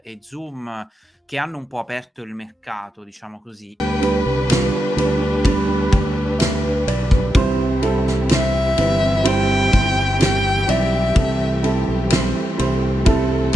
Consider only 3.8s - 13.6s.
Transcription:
Already playing: fingered electric bass D2, upright piano D3 G3 B3 D4 B4, string section D3 D4 G4 B4, violin G5
4.00 upright piano G3 B3 D4 B4, ride
4.26 fingered electric bass C2
4.49 upright piano G3 B3 D4 F4, snare, ride
4.97 fingered electric bass D2, upright piano G3 B3 D4 B4, ride
5.45 upright piano G3 B3 D4 B4, kick, ride
5.92 fingered electric bass D2, upright piano G5, kick, ride
6.39 upright piano E5, snare, ride
6.63 upright piano G4 B4
6.87 fingered electric bass B1, upright piano B4 D5, ride
7.11 upright piano G4 B4, kick
7.34 fingered electric bass C2, upright piano C3 G3 C4 E4 C5, string section E3 C4 E4 G4, kick, ride
7.81 upright piano G3 C4 E4 A4, ride
8.07 snare
8.29 upright piano G3 C4 E4 C5, snare, ride
8.35 violin E5
8.76 fingered electric bass G1, upright piano G3 C4 E4 B4, ride
9.24 upright piano G3 C4 E4 C5, violin G5, ride
9.71 fingered electric bass G1, upright piano G3 C4 E4 C5, kick, ride
10.18 upright piano G3 C4 E4 G4, snare, ride
10.23 violin G5
10.67 fingered electric bass B1, upright piano G3 C4 E4 D5, violin E5, ride
11.14 fingered electric bass C2, upright piano E3 G3 C4 E4 A4, string section A3 C4, kick, ride
11.62 upright piano G3 C4 E4 A4, ride
11.88 fingered electric bass B1
12.10 upright piano G3 C4 E4 C5, snare, ride
12.57 fingered electric bass C2, upright piano G3 C4 E4 C5, ride
13.05 upright piano G3 C4 E4 A4, string section A4, kick, ride

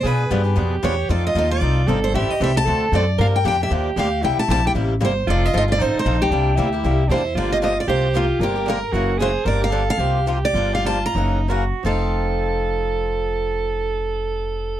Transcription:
0.03 upright bass B2, steel-string acoustic guitar B2 F3 B3 D4 G#4 B4, soprano saxophone G#4
0.30 upright bass G2, steel-string acoustic guitar B2 F3 B3 D4 G#4 B4, soprano saxophone G4
0.44 steel-string acoustic guitar B3 D4 G#4 B4
0.55 upright bass F2, steel-string acoustic guitar B2 F3 B3 D4 G#4 B4
0.83 upright bass E2, steel-string acoustic guitar B2 F3 B3 D4 G#4 B4 C#5
1.09 upright bass F2, steel-string acoustic guitar F3 C4 D#4 A4 D5, soprano saxophone F4
1.27 steel-string acoustic guitar D#5
1.35 upright bass D#2, steel-string acoustic guitar F3 C4 D#4 A4 D#5
1.50 steel-string acoustic guitar C4 D#4 A4 D5
1.61 upright bass C2, steel-string acoustic guitar F3 C4 D#4 A4
1.87 upright bass G1, steel-string acoustic guitar F3 C4 D#4 A4, soprano saxophone A4
2.04 steel-string acoustic guitar C5
2.14 upright bass A1, steel-string acoustic guitar E3 G3 C4 E4 A4 E5, soprano saxophone G4
2.29 steel-string acoustic guitar D#5, muted upright bass stroke
2.40 upright bass C2, steel-string acoustic guitar E3 G3 C4 E4 A4 E5
2.56 steel-string acoustic guitar C4 E4 A4 A5
2.65 upright bass D2, steel-string acoustic guitar D3 A3 C4 F#4 A4, soprano saxophone A4
2.92 upright bass F#2, steel-string acoustic guitar D3 A3 C4 F#4 A4 D5
3.18 upright bass G2, steel-string acoustic guitar D3 F3 A#3 D4 G4 F5, soprano saxophone A#4
3.36 steel-string acoustic guitar G5
3.45 upright bass F2, steel-string acoustic guitar D3 F3 A#3 D4 G4 G5, soprano saxophone G4
3.61 steel-string acoustic guitar A#3 D4 G4 E5
3.71 upright bass D#2, steel-string acoustic guitar D3 F3 A#3 D4 G4
3.96 upright bass D2, steel-string acoustic guitar D3 F3 A#3 D4 G4 F5
4.22 upright bass C2, steel-string acoustic guitar C3 G3 A#3 E4 G4 G5, soprano saxophone E4
4.37 steel-string acoustic guitar A5, muted upright bass stroke
4.48 upright bass A#1, steel-string acoustic guitar C3 G3 A#3 E4 G4 A5
4.65 steel-string acoustic guitar A#3 E4 G4 G5
4.75 upright bass A1, steel-string acoustic guitar C3 G3 A#3 E4 G4
5.00 upright bass G1, steel-string acoustic guitar C3 G3 A#3 E4 G4
5.05 steel-string acoustic guitar C5
5.27 upright bass F1, steel-string acoustic guitar F3 C4 D#4 A4 D5, soprano saxophone F4
5.46 steel-string acoustic guitar D#5
5.54 upright bass G1, steel-string acoustic guitar F3 C4 D#4 A4 D#5
5.68 steel-string acoustic guitar C4 D#4 A4 D5
5.79 upright bass A1, steel-string acoustic guitar F3 C4 D#4 A4 C5, soprano saxophone D#4
5.95 muted upright bass stroke
5.99 steel-string acoustic guitar C5
6.05 upright bass A#1, steel-string acoustic guitar F3 C4 D#4 A4
6.22 steel-string acoustic guitar G4
6.31 upright bass C2, steel-string acoustic guitar C3 G3 A#3 E4 G4, soprano saxophone D4
6.56 upright bass D2, steel-string acoustic guitar C3 G3 A#3 E4 G4, soprano saxophone E4
6.72 steel-string acoustic guitar A#3 E4 G4
6.84 upright bass C2, steel-string acoustic guitar C3 G3 A#3 E4 G4
7.08 upright bass E2, steel-string acoustic guitar C3 G3 E4 G4 C5, soprano saxophone D4
7.12 steel-string acoustic guitar A#3
7.25 soprano saxophone E4
7.35 upright bass G1, steel-string acoustic guitar D3 F3 A#3 D4 G4 D5, soprano saxophone F4
7.51 steel-string acoustic guitar A#3 D4 G4 D#5
7.62 steel-string acoustic guitar D3 F3 A#3 D4 G4 D#5
7.80 steel-string acoustic guitar D5
7.87 upright bass C2, steel-string acoustic guitar C3 F3 A#3 F4 G4 C5, soprano saxophone G4
8.15 steel-string acoustic guitar C3 F3 A#3 F4 G4
8.39 upright bass G1, steel-string acoustic guitar D3 F3 A#3 D4 G4, soprano saxophone A#4
8.56 steel-string acoustic guitar A#3 D4 G4
8.68 steel-string acoustic guitar D3 F3 A#3 D4 G4 A#4
8.92 upright bass F#1, steel-string acoustic guitar C#3 E3 F#3 A#3 C#4 E4 F#4 A#4, soprano saxophone F#4
9.18 steel-string acoustic guitar C#3 E3 F#3 A#3 C#4 E4 F#4 A#4 C5, soprano saxophone G#4
9.45 upright bass G1, steel-string acoustic guitar D3 F3 A#3 D4 G4 D5, soprano saxophone A#4
9.61 steel-string acoustic guitar A#3 D4 G4 F5
9.71 steel-string acoustic guitar D3 F3 A#3 D4 G4, soprano saxophone A4
9.90 steel-string acoustic guitar F5
9.98 upright bass C2, steel-string acoustic guitar C3 F3 A#3 F4 G4, soprano saxophone G4
10.27 steel-string acoustic guitar C3 F3 A#3 F4 G4
10.45 steel-string acoustic guitar D5
10.53 upright bass G1, steel-string acoustic guitar D3 F3 A#3 D4 G4, soprano saxophone F4
10.73 steel-string acoustic guitar A#3 D4 G4 F5
10.86 steel-string acoustic guitar D3 F3 A#3 D4 G4 A5
11.06 steel-string acoustic guitar A#5
11.15 upright bass F#1, steel-string acoustic guitar C#3 E3 F#3 A#3 C#4 E4 F#4 A#4, soprano saxophone D#4
11.48 steel-string acoustic guitar C#3 E3 F#3 A#3 C#4 E4 F#4 A#4, soprano saxophone F#4
11.84 upright bass F1, steel-string acoustic guitar F3 C4 D#4 A4 F5, soprano saxophone A4

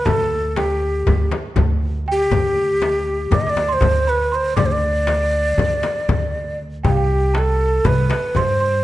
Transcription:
0.06 upright bass D2, ney A4, celesta A5, darbuka dum, frame drum
0.56 ney G4, celesta G5, darbuka tek, frame drum
0.82 darbuka ka
1.07 upright bass D2, darbuka dum, frame drum
1.31 darbuka tek, frame drum
1.56 upright bass D2, darbuka dum, frame drum
2.06 celesta G5, darbuka ka
2.12 ney G4
2.31 upright bass D2, frame drum, darbuka dum
2.82 darbuka tek, frame drum
3.31 upright bass D2, ney D5, celesta D6, frame drum, darbuka dum
3.41 ney D#5
3.47 ney D5, celesta D6
3.57 darbuka tek, frame drum
3.68 celesta C6
3.73 ney C5
3.81 upright bass D2, darbuka dum, frame drum
4.07 ney B4, celesta B5
4.32 ney C5, celesta C6, darbuka ka
4.56 upright bass D2, ney D5, celesta D6, darbuka dum, frame drum
4.66 ney C5
4.72 ney D5, celesta D6
5.07 darbuka tek, frame drum
5.34 darbuka ka
5.57 upright bass D2, darbuka dum, frame drum
5.83 darbuka tek, frame drum
6.09 upright bass D2, darbuka dum, frame drum
6.35 darbuka ka
6.83 upright bass C2, ney G4, celesta G5, darbuka dum, frame drum
6.91 celesta F5
6.97 celesta G5
7.10 darbuka ka
7.34 celesta A5, darbuka tek, frame drum
7.38 ney A4
7.84 upright bass C2, ney B4, celesta B5, darbuka dum, frame drum
8.10 darbuka tek, frame drum
8.35 upright bass G2, ney C5, celesta C6, frame drum, darbuka dum
8.60 celesta C6, darbuka ka

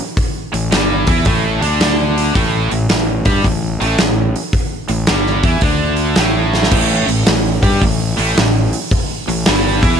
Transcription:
0.17 kick, open hi-hat
0.53 fingered electric bass A1, distorted electric guitar A2, open hi-hat
0.71 fingered electric bass G1, distorted electric guitar G2 G3, snare, open hi-hat
1.07 fingered electric bass E2, distorted electric guitar E3 E4, kick, open hi-hat
1.25 fingered electric bass A1, distorted electric guitar A2 A3, kick, open hi-hat
1.61 fingered electric bass D2, distorted electric guitar D3 D4, open hi-hat
1.81 snare, open hi-hat
2.18 open hi-hat
2.34 fingered electric bass A1, distorted electric guitar A2 A3, kick, open hi-hat
2.71 fingered electric bass A1, distorted electric guitar A2, open hi-hat
2.89 fingered electric bass A1, distorted electric guitar A2, snare, open hi-hat
3.25 fingered electric bass G2, distorted electric guitar G3 G4, kick, open hi-hat
3.44 fingered electric bass A1, distorted electric guitar A2, kick, open hi-hat
3.80 fingered electric bass A1, distorted electric guitar A2 A3, open hi-hat
3.98 fingered electric bass A1, distorted electric guitar A2, snare, open hi-hat
4.36 open hi-hat
4.53 kick, open hi-hat
4.88 fingered electric bass A1, distorted electric guitar A2, open hi-hat
5.07 fingered electric bass G1, distorted electric guitar G2 G3, snare, open hi-hat
5.26 snare
5.43 fingered electric bass E2, distorted electric guitar E3 E4, kick, open hi-hat
5.61 fingered electric bass D2, distorted electric guitar D3 D4, kick, open hi-hat
5.97 open hi-hat
6.16 fingered electric bass A1, distorted electric guitar A2 A3, snare, open hi-hat
6.54 snare
6.63 snare
6.71 fingered electric bass A1, distorted electric guitar A2 A3, kick, crash
7.07 fingered electric bass A1, distorted electric guitar A2, open hi-hat
7.26 fingered electric bass A1, distorted electric guitar A2, snare, open hi-hat
7.63 fingered electric bass G2, distorted electric guitar G3 G4, kick, open hi-hat
7.81 fingered electric bass A1, distorted electric guitar A2, kick, open hi-hat
8.17 fingered electric bass A1, distorted electric guitar A2 A3, open hi-hat
8.35 fingered electric bass A1, distorted electric guitar A2, snare
8.73 open hi-hat
8.91 kick, open hi-hat
9.28 fingered electric bass A1, distorted electric guitar A2, open hi-hat
9.46 fingered electric bass G1, distorted electric guitar G2 G3, snare, open hi-hat
9.82 fingered electric bass E2, distorted electric guitar E3 E4, kick, open hi-hat

